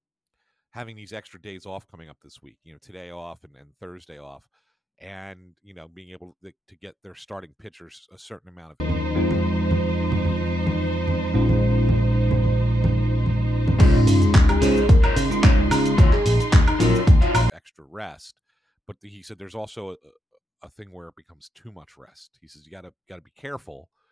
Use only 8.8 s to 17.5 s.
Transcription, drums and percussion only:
8.89 high conga medium
9.31 high conga medium
9.71 high conga medium
10.12 low conga medium
10.25 high conga medium
10.67 high conga medium
11.08 high conga medium
11.49 high conga medium
11.89 high conga medium
12.31 low conga medium
12.44 high conga medium
12.84 high conga medium
13.26 high conga medium
13.68 high conga medium
13.80 kick loud
13.80 closed hi-hat medium
13.80 crash loud
13.80 shaker soft
14.07 open hi-hat loud
14.07 shaker medium
14.22 closed hi-hat soft
14.22 shaker soft
14.35 kick loud
14.35 clap loud
14.35 closed hi-hat medium
14.35 shaker soft
14.49 closed hi-hat medium
14.49 high woodblock medium
14.62 open hi-hat loud
14.62 shaker medium
14.77 shaker soft
14.89 kick loud
14.89 closed hi-hat medium
14.89 shaker soft
15.04 closed hi-hat soft
15.04 high woodblock medium
15.16 open hi-hat loud
15.16 shaker medium
15.32 shaker soft
15.44 kick loud
15.44 clap loud
15.44 closed hi-hat medium
15.44 shaker soft
15.71 open hi-hat loud
15.71 high woodblock medium
15.71 shaker medium
15.86 closed hi-hat medium
15.86 shaker soft
15.98 kick loud
15.98 closed hi-hat medium
15.98 shaker soft
16.13 clap soft
16.26 open hi-hat loud
16.26 shaker medium
16.40 closed hi-hat soft
16.40 shaker soft
16.53 kick loud
16.53 clap loud
16.53 closed hi-hat medium
16.53 shaker soft
16.67 closed hi-hat medium
16.67 high woodblock medium
16.80 open hi-hat loud
16.80 shaker medium
16.95 shaker soft
17.07 kick loud
17.07 closed hi-hat medium
17.07 shaker soft
17.22 closed hi-hat soft
17.35 open hi-hat loud
17.35 high woodblock medium
17.35 shaker medium

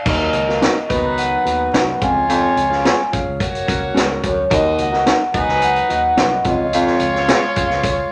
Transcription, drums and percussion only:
0.06 kick loud
0.06 crash loud
0.33 closed hi-hat medium
0.49 snare soft
0.62 snare loud
0.62 closed hi-hat medium
0.90 kick loud
0.90 closed hi-hat medium
1.18 closed hi-hat medium
1.46 closed hi-hat medium
1.74 snare loud
1.74 closed hi-hat loud
2.02 kick loud
2.02 closed hi-hat medium
2.30 closed hi-hat medium
2.57 closed hi-hat medium
2.72 snare soft
2.85 snare loud
2.85 closed hi-hat medium
3.13 kick medium
3.13 closed hi-hat medium
3.40 kick medium
3.40 closed hi-hat medium
3.55 closed hi-hat soft
3.68 kick medium
3.68 closed hi-hat medium
3.97 snare loud
3.97 closed hi-hat loud
4.23 kick medium
4.23 closed hi-hat medium
4.51 kick loud
4.51 closed hi-hat medium
4.78 closed hi-hat medium
4.93 snare soft
5.07 snare loud
5.07 closed hi-hat loud
5.34 kick loud
5.34 closed hi-hat medium
5.48 snare soft
5.62 closed hi-hat medium
5.76 closed hi-hat soft
5.90 closed hi-hat medium
6.17 snare loud
6.17 closed hi-hat loud
6.44 kick medium
6.44 closed hi-hat medium
6.73 closed hi-hat medium
6.87 snare soft
7.00 closed hi-hat medium
7.15 snare soft
7.28 snare loud
7.28 closed hi-hat loud
7.56 kick medium
7.56 closed hi-hat medium
7.70 snare soft
7.84 kick medium
7.84 closed hi-hat medium

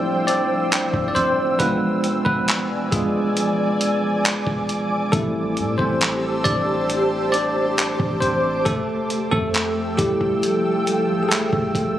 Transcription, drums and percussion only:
0.28 closed hi-hat medium
0.72 clap loud
0.72 closed hi-hat medium
0.94 kick medium
1.16 closed hi-hat soft
1.60 kick loud
1.60 closed hi-hat medium
2.04 closed hi-hat medium
2.26 kick medium
2.48 clap loud
2.48 closed hi-hat medium
2.92 kick medium
2.92 closed hi-hat medium
3.37 closed hi-hat medium
3.81 closed hi-hat medium
4.25 clap loud
4.25 closed hi-hat medium
4.47 kick medium
4.69 closed hi-hat soft
5.13 kick loud
5.13 closed hi-hat medium
5.57 closed hi-hat medium
5.79 kick medium
6.01 clap loud
6.01 closed hi-hat medium
6.45 kick medium
6.45 closed hi-hat medium
6.90 closed hi-hat medium
7.34 closed hi-hat medium
7.78 clap loud
7.78 closed hi-hat medium
8.00 kick medium
8.22 closed hi-hat soft
8.66 kick loud
8.66 closed hi-hat medium
9.10 closed hi-hat medium
9.32 kick medium
9.54 clap loud
9.54 closed hi-hat medium
9.98 kick medium
9.98 closed hi-hat medium
10.21 kick medium
10.43 closed hi-hat medium
10.87 closed hi-hat medium
11.31 clap loud
11.31 closed hi-hat medium
11.53 kick medium
11.75 kick medium
11.75 closed hi-hat soft

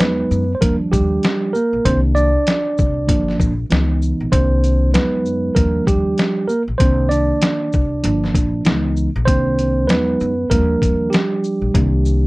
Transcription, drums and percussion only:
0.00 snare loud
0.31 shaker soft
0.62 kick loud
0.62 closed hi-hat medium
0.93 kick medium
0.93 closed hi-hat medium
0.93 shaker soft
1.23 snare loud
1.23 closed hi-hat medium
1.55 shaker soft
1.85 kick medium
1.85 closed hi-hat medium
2.16 shaker medium
2.47 snare loud
2.47 closed hi-hat medium
2.78 kick medium
2.78 shaker soft
3.09 kick medium
3.09 closed hi-hat medium
3.28 snare soft
3.40 kick medium
3.40 shaker medium
3.71 snare loud
3.71 closed hi-hat medium
4.02 shaker medium
4.32 kick loud
4.32 closed hi-hat medium
4.64 closed hi-hat soft
4.64 shaker medium
4.94 snare loud
4.94 closed hi-hat medium
5.26 shaker soft
5.56 kick medium
5.56 closed hi-hat medium
5.87 kick medium
5.87 closed hi-hat medium
5.87 shaker soft
6.18 snare loud
6.18 closed hi-hat medium
6.49 shaker medium
6.80 kick loud
6.80 closed hi-hat medium
7.11 closed hi-hat medium
7.11 shaker soft
7.42 snare loud
7.42 closed hi-hat medium
7.73 kick medium
7.73 shaker soft
8.04 closed hi-hat medium
8.24 snare soft
8.35 kick medium
8.35 closed hi-hat medium
8.35 shaker medium
8.65 snare loud
8.65 closed hi-hat medium
8.96 shaker medium
9.27 kick loud
9.27 closed hi-hat medium
9.59 closed hi-hat medium
9.59 shaker medium
9.89 snare loud
9.89 closed hi-hat medium
10.20 shaker soft
10.51 kick medium
10.51 closed hi-hat loud
10.82 kick medium
10.82 closed hi-hat soft
10.82 shaker soft
11.13 snare loud
11.13 closed hi-hat medium
11.44 shaker soft
11.74 kick loud
11.74 closed hi-hat medium
12.05 shaker medium

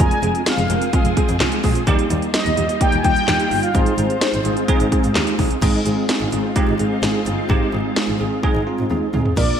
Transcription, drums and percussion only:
0.00 kick loud
0.11 closed hi-hat soft
0.23 closed hi-hat medium
0.35 closed hi-hat soft
0.46 snare loud
0.46 closed hi-hat medium
0.58 closed hi-hat medium
0.70 closed hi-hat medium
0.82 closed hi-hat medium
0.93 kick loud
0.93 closed hi-hat medium
1.05 closed hi-hat soft
1.17 kick medium
1.17 closed hi-hat medium
1.29 closed hi-hat soft
1.40 snare loud
1.40 clap medium
1.40 closed hi-hat medium
1.52 closed hi-hat medium
1.64 kick medium
1.64 open hi-hat medium
1.75 closed hi-hat medium
1.87 kick loud
1.87 closed hi-hat medium
1.99 closed hi-hat medium
2.10 closed hi-hat medium
2.22 closed hi-hat medium
2.34 snare loud
2.34 closed hi-hat medium
2.46 closed hi-hat medium
2.57 closed hi-hat medium
2.69 closed hi-hat medium
2.81 kick loud
2.81 closed hi-hat medium
2.92 closed hi-hat medium
3.04 kick medium
3.04 closed hi-hat medium
3.16 closed hi-hat soft
3.28 snare loud
3.28 clap medium
3.28 closed hi-hat medium
3.40 closed hi-hat medium
3.51 open hi-hat medium
3.63 closed hi-hat medium
3.75 kick loud
3.75 closed hi-hat medium
3.86 closed hi-hat medium
3.98 closed hi-hat medium
4.10 closed hi-hat soft
4.21 snare loud
4.21 closed hi-hat medium
4.33 closed hi-hat medium
4.45 closed hi-hat medium
4.57 closed hi-hat medium
4.68 kick loud
4.68 closed hi-hat medium
4.80 closed hi-hat medium
4.92 kick medium
4.92 closed hi-hat medium
5.04 closed hi-hat soft
5.15 snare loud
5.15 clap medium
5.15 closed hi-hat medium
5.27 closed hi-hat medium
5.39 kick medium
5.39 open hi-hat medium
5.51 closed hi-hat medium
5.62 kick loud
5.62 closed hi-hat medium
5.62 crash medium
5.86 closed hi-hat medium
6.09 snare loud
6.09 closed hi-hat medium
6.32 closed hi-hat medium
6.56 kick loud
6.56 closed hi-hat medium
6.79 closed hi-hat medium
7.03 snare loud
7.03 closed hi-hat medium
7.26 closed hi-hat medium
7.50 kick loud
7.96 snare loud
8.43 kick loud
8.90 high tom medium
9.14 mid tom medium
9.25 floor tom medium
9.37 kick loud
9.37 crash medium

